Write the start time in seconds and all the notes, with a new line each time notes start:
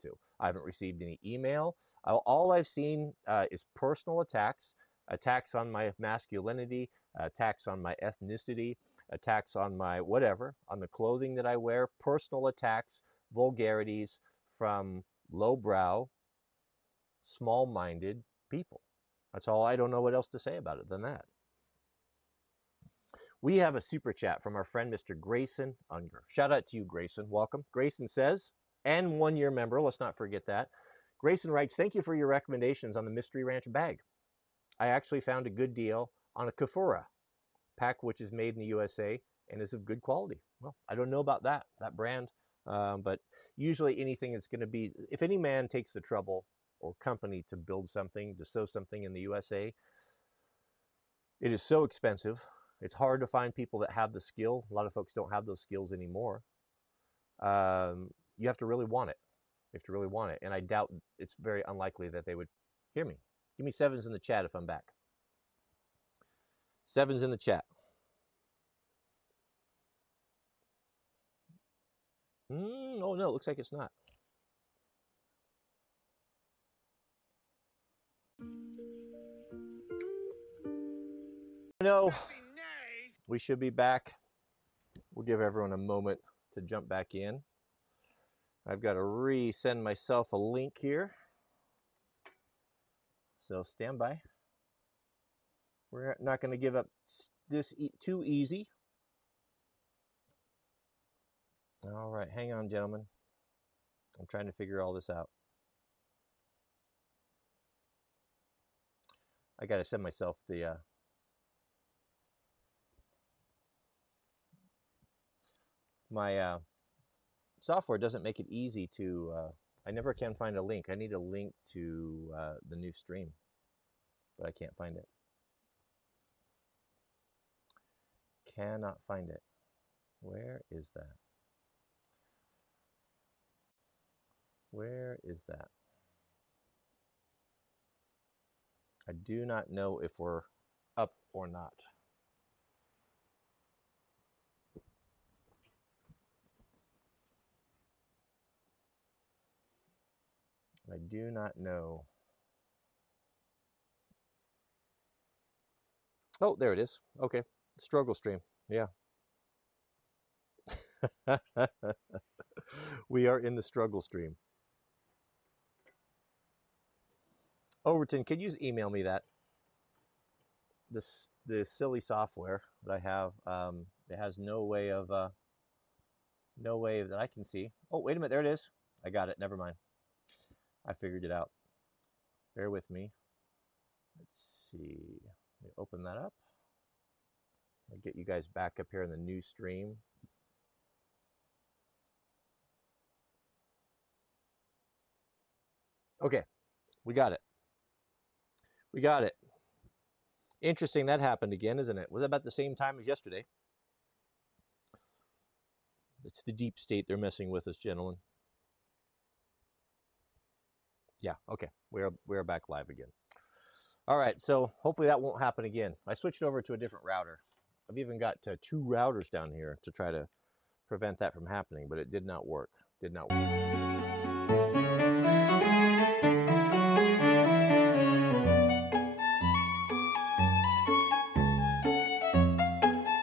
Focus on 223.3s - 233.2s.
Already playing: F#2 C#4 F#4 F#5
223.47 A3 A4
223.73 C#4 F#4
223.98 A3 A4
224.24 C#4 F#4
224.49 A2 A3 A4
224.74 C#3 C#4 C#5
224.98 D3 D4 D5
225.23 E3 E4 E5
225.48 F#3 F#4 F#5
225.61 G#3 G#4 G#5
225.98 A3 A4 A5
226.22 D3 D4 D5
226.47 E3 E4 E5
226.72 F#3 F#4 F#5
226.96 G#3 G#4 G#5
227.20 D3 D4 D5
227.45 E3 E4 E5
227.70 D3 D4 D5
227.94 C#3 C#4 C#5
228.30 B2 B3 B4
228.44 F2 D5
228.69 F#5
228.92 B3 G#4 G#5
229.20 A5
229.41 F2 B5
229.54 C#6
229.90 B3 G#4 D6
230.15 G#5
230.38 F#2 A5
230.64 B5
230.87 C#4 A4 C#6
231.12 G#5
231.36 C#2 A5
231.60 G#5
231.85 C#4 A4 F#5
232.23 E5
232.34 F2 C#5
232.58 F5
232.82 B3 G#4 G#5
233.06 A5